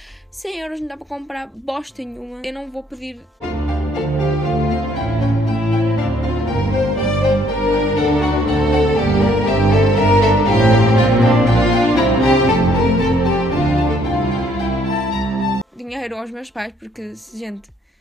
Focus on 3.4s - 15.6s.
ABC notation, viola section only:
X:1
M:3/4
L:1/8
Q:1/4=118
K:Dm
V:1 name="Viola section"
D2 F,2 A, C | ^C2 A, =C3 | B,2 G,2 D2- | D2 C2 B,2 |
[K:Cmix] C2 D2 C2- | C2 D D C2 | A,2 C2 D2 | E4- E z |]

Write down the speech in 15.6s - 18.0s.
dinheiro aos meus pais, porque, gente,